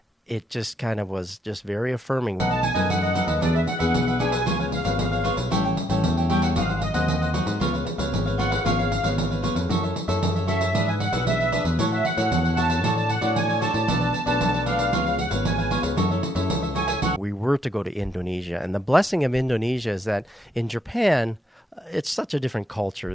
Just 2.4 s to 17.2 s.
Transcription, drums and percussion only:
2.51 pandeiro soft
2.63 pandeiro medium
2.75 pandeiro medium
2.90 pandeiro medium
3.03 pandeiro soft
3.15 pandeiro medium
3.28 pandeiro medium
3.42 pandeiro medium
3.56 pandeiro soft
3.67 pandeiro medium
3.80 pandeiro medium
3.94 pandeiro medium
4.08 pandeiro soft
4.20 pandeiro medium
4.32 pandeiro medium
4.47 pandeiro medium
4.60 pandeiro soft
4.72 pandeiro medium
4.85 pandeiro medium
4.99 pandeiro medium
5.13 pandeiro soft
5.25 pandeiro medium
5.37 pandeiro medium
5.52 pandeiro medium
5.65 pandeiro soft
5.77 pandeiro medium
5.90 pandeiro medium
6.04 pandeiro medium
6.17 pandeiro soft
6.30 pandeiro medium
6.42 pandeiro medium
6.56 pandeiro medium
6.69 pandeiro soft
6.81 pandeiro medium
6.94 pandeiro medium
7.08 pandeiro medium
7.22 pandeiro soft
7.34 pandeiro medium
7.47 pandeiro medium
7.61 pandeiro medium
7.75 pandeiro soft
7.87 pandeiro medium
7.99 pandeiro medium
8.14 pandeiro medium
8.27 pandeiro soft
8.39 pandeiro medium
8.52 pandeiro medium
8.66 pandeiro medium
8.79 pandeiro soft
8.92 pandeiro medium
9.04 pandeiro medium
9.18 pandeiro medium
9.32 pandeiro soft
9.44 pandeiro medium
9.56 pandeiro medium
9.70 pandeiro medium
9.84 pandeiro soft
9.96 pandeiro medium
10.09 pandeiro medium
10.23 pandeiro medium
10.36 pandeiro soft
10.48 pandeiro medium
10.61 pandeiro medium
10.75 pandeiro medium
10.88 pandeiro soft
11.00 pandeiro medium
11.13 pandeiro medium
11.27 pandeiro medium
11.40 pandeiro soft
11.52 pandeiro medium
11.65 pandeiro medium
11.79 pandeiro medium
11.93 pandeiro soft
12.05 pandeiro medium
12.18 pandeiro medium
12.32 pandeiro medium
12.45 pandeiro soft
12.57 pandeiro medium
12.70 pandeiro medium
12.84 pandeiro medium
12.98 pandeiro soft
13.09 pandeiro medium
13.22 pandeiro medium
13.36 pandeiro medium
13.49 pandeiro soft
13.62 pandeiro medium
13.74 pandeiro medium
13.88 pandeiro medium
14.02 pandeiro soft
14.14 pandeiro medium
14.27 pandeiro medium
14.41 pandeiro medium
14.54 pandeiro soft
14.66 pandeiro medium
14.79 pandeiro medium
14.93 pandeiro medium
15.06 pandeiro soft
15.19 pandeiro medium
15.31 pandeiro medium
15.45 pandeiro medium
15.59 pandeiro soft
15.71 pandeiro medium
15.83 pandeiro medium
15.97 pandeiro medium
16.11 pandeiro soft
16.23 pandeiro medium
16.36 pandeiro medium
16.50 pandeiro medium
16.63 pandeiro soft
16.76 pandeiro medium
16.88 pandeiro medium
17.02 pandeiro medium

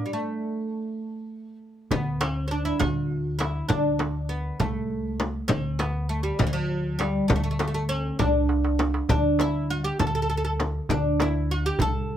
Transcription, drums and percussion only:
1.91 darbuka dum medium
1.91 frame drum medium
2.21 darbuka tek medium
2.21 frame drum medium
2.51 darbuka ka soft
2.80 frame drum medium
2.80 darbuka dum medium
3.11 darbuka ka soft
3.40 darbuka tek medium
3.40 frame drum medium
3.69 frame drum medium
3.69 darbuka dum medium
3.99 darbuka tek medium
3.99 frame drum medium
4.30 darbuka ka soft
4.60 frame drum medium
4.60 darbuka dum medium
4.90 darbuka ka soft
5.20 darbuka tek medium
5.20 frame drum medium
5.49 frame drum loud
5.49 darbuka dum medium
5.79 darbuka tek medium
5.79 frame drum medium
6.10 darbuka ka soft
6.39 frame drum medium
6.39 darbuka dum medium
6.71 darbuka ka soft
7.00 darbuka tek medium
7.00 frame drum medium
7.30 frame drum loud
7.30 darbuka dum medium
7.59 darbuka tek medium
7.59 frame drum medium
8.19 frame drum medium
8.19 darbuka dum medium
8.35 darbuka ka soft
8.49 darbuka tek medium
8.65 darbuka ka medium
8.79 darbuka tek medium
8.79 frame drum medium
8.94 darbuka ka medium
9.09 darbuka dum medium
9.09 frame drum loud
9.39 darbuka tek medium
9.39 frame drum medium
9.70 darbuka ka soft
10.00 frame drum medium
10.00 darbuka dum medium
10.30 darbuka ka soft
10.60 darbuka tek medium
10.60 frame drum medium
10.89 darbuka dum medium
10.89 frame drum medium
11.20 darbuka tek medium
11.20 frame drum medium
11.49 darbuka ka soft
11.79 darbuka dum loud
11.79 frame drum medium
12.09 darbuka ka soft

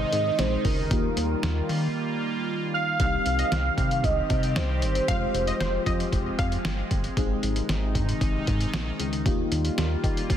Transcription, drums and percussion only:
0.13 closed hi-hat medium
0.39 snare loud
0.39 closed hi-hat medium
0.65 kick loud
0.65 open hi-hat medium
0.91 kick loud
0.91 closed hi-hat medium
1.17 closed hi-hat medium
1.43 snare loud
1.43 closed hi-hat medium
1.69 open hi-hat medium
3.00 kick loud
3.00 closed hi-hat medium
3.26 closed hi-hat medium
3.39 closed hi-hat medium
3.52 snare loud
3.52 closed hi-hat medium
3.78 kick medium
3.78 closed hi-hat medium
3.91 closed hi-hat medium
4.04 kick medium
4.04 closed hi-hat medium
4.30 kick loud
4.30 closed hi-hat medium
4.43 closed hi-hat medium
4.56 snare loud
4.56 closed hi-hat medium
4.82 closed hi-hat medium
4.95 closed hi-hat medium
5.08 kick loud
5.08 closed hi-hat medium
5.34 closed hi-hat medium
5.47 closed hi-hat medium
5.61 snare loud
5.61 closed hi-hat medium
5.86 kick medium
5.86 closed hi-hat medium
6.00 closed hi-hat medium
6.12 kick medium
6.12 closed hi-hat medium
6.39 kick loud
6.39 closed hi-hat medium
6.52 closed hi-hat medium
6.65 snare loud
6.65 closed hi-hat medium
6.91 kick loud
6.91 closed hi-hat medium
7.04 closed hi-hat medium
7.17 kick loud
7.17 closed hi-hat medium
7.43 closed hi-hat medium
7.56 closed hi-hat medium
7.69 snare loud
7.69 closed hi-hat medium
7.95 kick medium
7.95 closed hi-hat medium
8.09 closed hi-hat medium
8.21 kick medium
8.21 closed hi-hat medium
8.47 kick loud
8.47 closed hi-hat medium
8.61 closed hi-hat medium
8.74 snare loud
8.74 closed hi-hat medium
9.00 closed hi-hat medium
9.13 closed hi-hat soft
9.26 kick loud
9.26 closed hi-hat medium
9.52 closed hi-hat medium
9.65 closed hi-hat medium
9.78 snare loud
9.78 closed hi-hat medium
10.04 kick medium
10.04 closed hi-hat medium
10.17 closed hi-hat medium
10.30 kick medium
10.30 closed hi-hat medium

